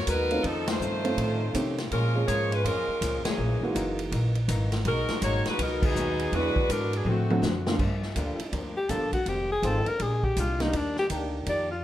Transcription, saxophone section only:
0.08 F#3 D#4 A#4 B4
0.45 F3 C4 D#4 A4
0.68 A3 D#4 F4 C5
1.92 G#3 C#4 F4 A#4
2.28 A#3 F4 G#4 C#5
2.52 G#3 C#4 F4 B4
2.64 G#3 C#4 F4 A#4
3.25 E3 A#3 C#4 G#4
4.86 G#3 D#4 F#4 A#4
5.23 A#3 D#4 F#4 C#5
5.48 G#3 D#4 F#4 B4
5.61 F#3 B3 D#4 A#4
5.85 F#3 B3 D#4 G#4
6.34 G#3 D4 F#4 B4
6.72 F#3 B3 D4 A#4
6.95 F#3 B3 D4 G#4
7.09 D3 A3 C4 F#4

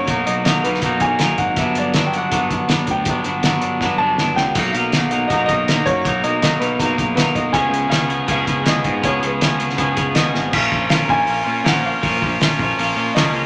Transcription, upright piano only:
Already playing: C#5
0.26 D#5
0.44 D#5
0.64 B4
1.01 G#5
1.38 F#5
1.58 E5
1.78 D5
2.07 G5
2.18 F#5
2.91 G5
3.98 A5
4.36 G5
4.55 F#5
4.73 F5
5.11 F#5
5.28 D#5
5.46 D#5
5.86 C#5
6.24 D#5
6.42 D#5
6.59 B4
7.15 B4
7.35 D#5
7.53 G#5
7.90 F5
8.31 F5
8.68 D#5
9.05 C#5
9.25 B4
10.15 D#5
10.53 F5
10.90 F5
11.04 A#5
11.10 G#5
11.67 F#5
11.86 F5
13.15 D#5

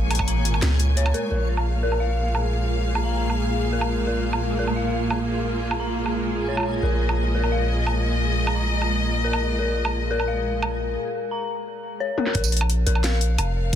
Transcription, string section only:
Already playing: A#2 A#3 F4 G#5
1.31 A#2
1.38 A#3 F4 F5
6.68 D#5
12.88 F5

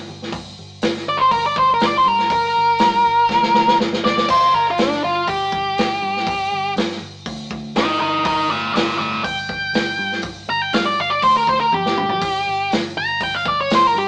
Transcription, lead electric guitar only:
1.09 D5
1.18 C5
1.31 A#4
1.46 D5
1.58 C5
1.74 A#4
1.86 D5
1.97 C5
2.08 A#4
2.32 A#4
4.04 D5
4.30 C5
4.54 A#4
4.71 F4
4.82 D4
5.04 F4
5.28 G4
7.76 A#4 G5
8.00 A#4 G5
8.26 A#4 G5
8.50 D5 F5
8.73 D5 F5
8.98 D5 F5
9.24 G5
10.50 A#5
10.62 G5
10.74 F5
10.86 D5
11.00 F5
11.10 D5
11.23 C5
11.37 A#4
11.49 C5
11.60 A#4
11.74 G4
12.98 A#5
13.23 G5
13.35 F5
13.48 D5
13.61 C#5
13.75 C5
13.87 A#4
13.98 G4

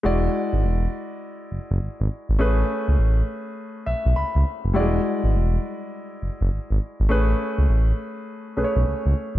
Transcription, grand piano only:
0.03 G#3 E4 F#4 D5
2.39 A3 C#4 G#4 B4
3.86 E5
4.16 B5
4.74 G3 E4 F#4 D5
4.80 G#3
7.09 A3 C#4 G#4 B4
8.57 A3 C#4 G#4 B4
8.64 C#5

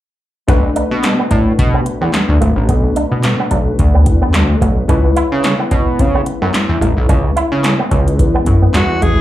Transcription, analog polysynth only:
0.48 A3 D4 F#4 B4
4.88 G#3 C#4 E4 B4

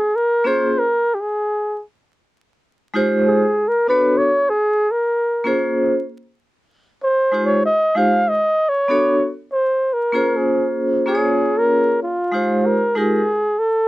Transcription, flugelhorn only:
Already playing: G#4
0.16 A#4
0.47 C5
0.79 A#4
1.14 G4
1.21 G#4
3.27 G#4
3.68 A#4
3.89 B4
4.18 C#5
4.49 G#4
4.91 A#4
7.03 C5
7.46 C#5
7.66 D#5
7.97 F5
8.28 D#5
8.69 C#5
9.51 C5
9.93 A#4
10.36 G#4
11.08 G#4
11.58 A#4
12.03 F4
12.66 A#4
12.97 G#4
13.59 A4

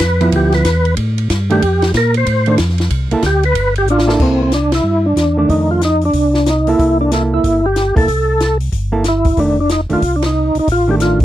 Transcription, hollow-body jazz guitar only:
0.21 F3 B3 E4
1.50 D#3 A3 D4
2.47 D#3 A3 D4
3.12 A#3 E4 A4
4.07 A#3 E4 A4
5.37 D#3 A3 D4
6.67 A#3 E4 A4
7.12 A#3 E4 A4
7.96 A#3 E4 A4
8.92 A#3 E4 A4
9.37 D#3 A3 D4
9.90 D#3 A3 D4
10.88 D#3 A3 D4

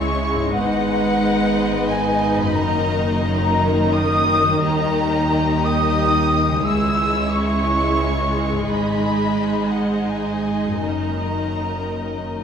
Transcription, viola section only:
Already playing: G#3 E4
0.53 D#4
2.55 D#3
4.61 D#4
6.66 G#3 E4
8.69 D#4
10.83 D#3

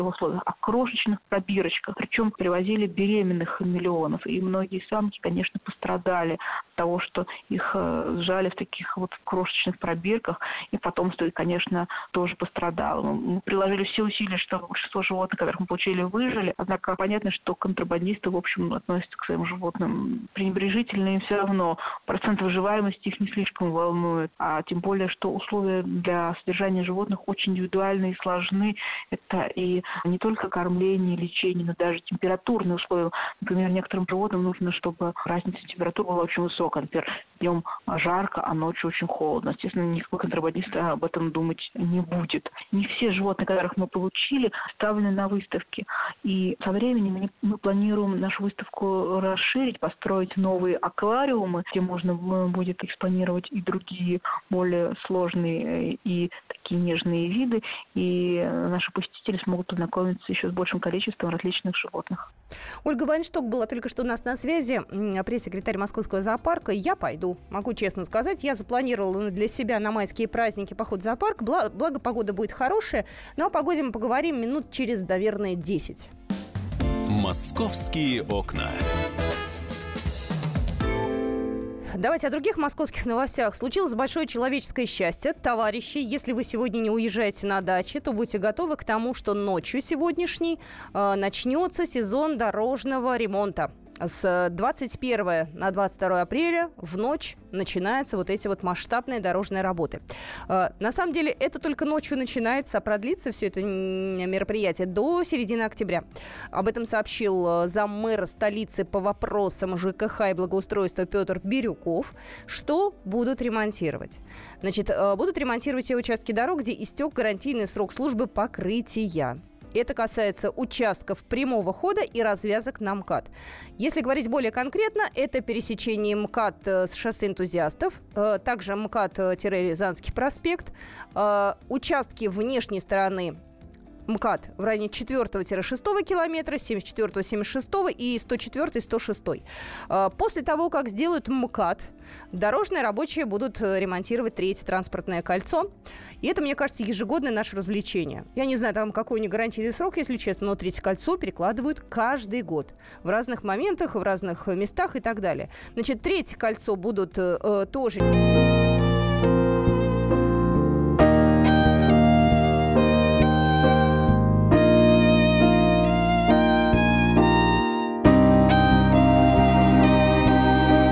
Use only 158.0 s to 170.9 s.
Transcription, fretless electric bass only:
Already playing: A#1
159.67 A#1
160.55 D2
160.99 D#2
161.65 D#2
162.31 D#2
163.20 D#2
164.08 G#1
164.53 A#1
166.73 A#1
168.05 C2
168.71 C2
169.37 C2
170.25 C2

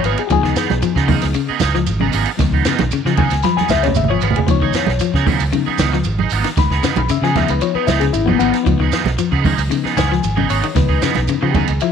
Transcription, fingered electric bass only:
0.03 G#1
0.30 C#2
0.70 B1
0.96 C#3
1.23 C#2
1.50 muted fingered electric bass stroke
1.62 C#2
1.88 G#1
2.14 G#1
2.39 C#2
2.81 B1
3.05 C#3
3.31 C#2
3.57 muted fingered electric bass stroke
3.69 C#2
3.96 G#1
4.21 G#1
4.48 C#2
4.88 B1
5.14 C#3
5.40 C#2
5.67 muted fingered electric bass stroke
5.80 C#2
6.05 G#1
6.32 G#1
6.57 C#2
6.96 B1
7.22 C#3
7.49 C#2
7.75 muted fingered electric bass stroke
7.88 C#2
8.13 G#1
8.39 G#1
8.66 C#2
9.04 B1
9.32 C#3
9.58 C#2
9.85 muted fingered electric bass stroke
9.97 C#2
10.23 G#1
10.50 G#1
10.76 C#2
11.16 B1
11.43 C#3
11.68 C#2

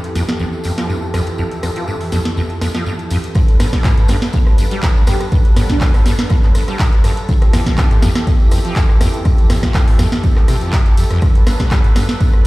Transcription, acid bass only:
0.15 F2
0.40 F2
0.65 F2
0.78 F3
0.89 G2
1.14 F2
1.38 F2
1.63 F2
1.76 F3
1.88 G2
2.12 F2
2.37 F2
2.61 F2
2.75 F3
2.86 G2
3.11 F2
3.35 G2
3.60 G2
3.73 G3
3.84 A2
4.09 G2
4.34 G2
4.58 G2
4.71 G3
4.83 A2
5.07 G2
5.32 G2
5.56 G2
5.70 G3
5.81 A2
6.06 G2
6.30 G2
6.55 G2
6.68 G3
6.80 A2
7.04 G2
7.29 F2
7.53 F2
7.67 F3
7.78 G2
8.03 F2
8.27 F2
8.52 F2
8.65 F3
8.76 G2
9.01 F2
9.25 F2
9.50 F2
9.63 F3
9.75 G2
9.99 F2
10.24 F2
10.48 C3
10.61 F2
10.73 G2
10.98 F2
11.11 F2
11.22 G2
11.47 G2
11.60 G3
11.71 G3
11.96 G2
12.20 G2

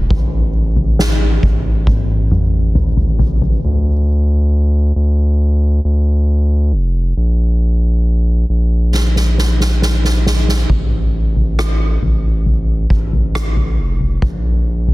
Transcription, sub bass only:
0.10 A1
1.43 A1
3.64 D2
4.96 D2
5.84 D2
6.72 F1
7.17 A#1
8.49 A#1
10.70 A1
12.01 A1
12.90 A1
13.78 F1
14.22 A#1

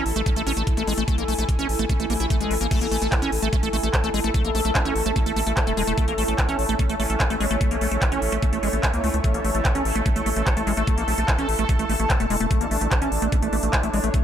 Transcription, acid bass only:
0.16 A3
0.26 A3
0.36 A3
0.47 C#4
0.57 A3
0.77 A3
0.87 G#3
0.98 A3
1.08 A3
1.18 A#3
1.28 A3
1.38 A3
1.59 C#4
1.79 A3
1.90 A3
2.00 A3
2.10 A#3
2.20 E4
2.30 A3
2.40 G#3
2.51 A3
2.61 A#3
2.71 A3
2.81 A#3
2.91 A3
3.02 A3
3.22 C#4
3.42 A3
3.53 A3
3.63 A3
3.73 A3
3.83 A3
4.04 A3
4.14 G#3
4.24 A3
4.34 A3
4.45 A#3
4.55 A3
4.65 A3
4.85 C#4
5.06 A3
5.16 A3
5.26 A3
5.36 A3
5.47 A3
5.67 A3
5.77 G#3
5.87 A3
5.98 A3
6.08 A#3
6.18 A3
6.28 A3
6.49 C#4
6.69 A3
6.79 A3
6.89 A3
7.00 A3
7.10 A3
7.30 A3
7.40 G#3
7.51 A3
7.61 A3
7.71 A#3
7.81 A3
7.91 A3
8.12 C#4
8.32 A3
8.42 A3
8.53 A3
8.63 G#3
8.73 A3
8.94 A#3
9.04 A3
9.14 A3
9.24 A3
9.34 A#3
9.44 A3
9.55 A3
9.75 C#4
9.96 A3
10.06 A3
10.16 A3
10.26 A3
10.36 A3
10.57 A3
10.67 G#3
10.77 A3
10.87 A3
10.98 A#3
11.08 A3
11.18 A3
11.38 C#4
11.59 A3
11.69 A3
11.79 A3
11.89 A3
12.00 A3
12.20 A3
12.30 G#3
12.40 A3
12.51 A3
12.61 A#3
12.71 A3
12.81 A3
13.02 C#4
13.22 A3
13.32 A3
13.42 A3
13.53 A3
13.63 A3
13.83 A3
13.94 G#3
14.04 A3
14.14 A3

